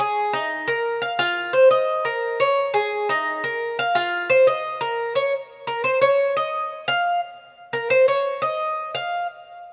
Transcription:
0.00 G#4
0.33 D#4
0.68 A#4
1.02 F5
1.19 F4
1.53 C5
1.71 D#5
2.05 A#4
2.40 C#5
2.74 G#4
3.09 D#4
3.44 A#4
3.79 F5
3.95 F4
4.30 C5
4.47 D#5
4.81 A#4
5.15 C#5
5.67 A#4
5.84 C5
6.02 C#5
6.37 D#5
6.88 F5
7.73 A#4
7.90 C5
8.08 C#5
8.42 D#5
8.95 F5

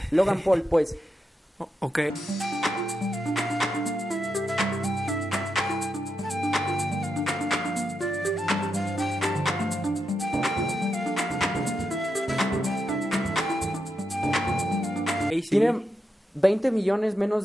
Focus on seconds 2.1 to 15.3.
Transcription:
2.15 A#2 G3 F4 A4, crash, shaker
2.28 G3, shaker
2.40 G5, shaker
2.52 D4, shaker
2.64 clap, shaker
2.77 F4, shaker
2.89 shaker
3.01 G3, shaker
3.13 F5, shaker
3.26 D4, shaker
3.37 F5, clap, shaker
3.50 D4, shaker
3.62 clap, shaker
3.74 D4, shaker
3.86 A#3, shaker
3.99 shaker
4.10 G2 C3 E4 E5, shaker
4.24 shaker
4.35 G4, shaker
4.48 E5, shaker
4.59 G3, clap, shaker
4.72 G4, shaker
4.84 G3 G5, shaker
4.97 shaker
5.08 D4 E5, shaker
5.21 shaker
5.32 G3 E5, clap, shaker
5.46 shaker
5.57 G5, clap, shaker
5.69 E4, shaker
5.82 shaker
5.94 D4, shaker
6.06 D3 F3 A#3, shaker
6.19 G3, shaker
6.23 A5
6.30 G5, shaker
6.43 D4, shaker
6.54 clap, shaker
6.67 F4, shaker
6.79 shaker
6.92 G3, shaker
7.03 F5, shaker
7.16 D4, shaker
7.27 F5, clap, shaker
7.41 D4, shaker
7.52 clap, shaker
7.65 D4, shaker
7.76 A#3, shaker
7.89 shaker
8.00 G2 E3 D4 F4 C5 D5, shaker
8.14 shaker
8.25 G4, shaker
8.37 A5, shaker
8.49 G3, clap, shaker
8.62 G4, shaker
8.73 G3 F5, shaker
8.87 shaker
8.98 D4 G5, shaker
9.11 shaker
9.22 G4 A5, clap, shaker
9.35 D3, shaker
9.47 F5, clap, shaker
9.59 A3, shaker
9.71 shaker
9.84 D4, shaker
9.95 G3 A#3 A4, shaker
10.08 G3, shaker
10.20 G5, shaker
10.33 D4, high conga, shaker
10.44 clap, shaker
10.56 F4, high conga, low conga, shaker
10.69 shaker
10.82 G3, shaker
10.93 F5, shaker
11.06 D4, shaker
11.18 F5, clap, shaker
11.30 D4, high conga, shaker
11.41 clap, low conga, shaker
11.55 D4, high conga, shaker
11.67 A#3, shaker
11.79 low conga, shaker
11.90 G3 C4 E4 A4 E5, shaker
12.04 shaker
12.15 G4, shaker
12.28 E5, high conga, shaker
12.40 G3, clap, shaker
12.52 G4, high conga, low conga, shaker
12.64 G3 G5, shaker
12.77 shaker
12.88 D4 E5, high conga, shaker
13.01 shaker
13.13 G3 E5, clap, high conga, shaker
13.25 low conga, shaker
13.37 G5, clap, shaker
13.50 E4, shaker
13.61 low conga, shaker
13.74 D4, shaker
13.86 G2 F3 A#3 D4, shaker
13.98 G3, shaker
14.10 G5, shaker
14.23 D4, high conga, shaker
14.35 clap, shaker
14.47 F4, high conga, low conga, shaker
14.59 shaker
14.71 G3, shaker
14.83 F5, shaker
14.96 D4, shaker
15.07 F5, clap, shaker
15.20 D4, high conga, shaker

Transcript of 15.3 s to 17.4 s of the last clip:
sí. Tiene 20 millones menos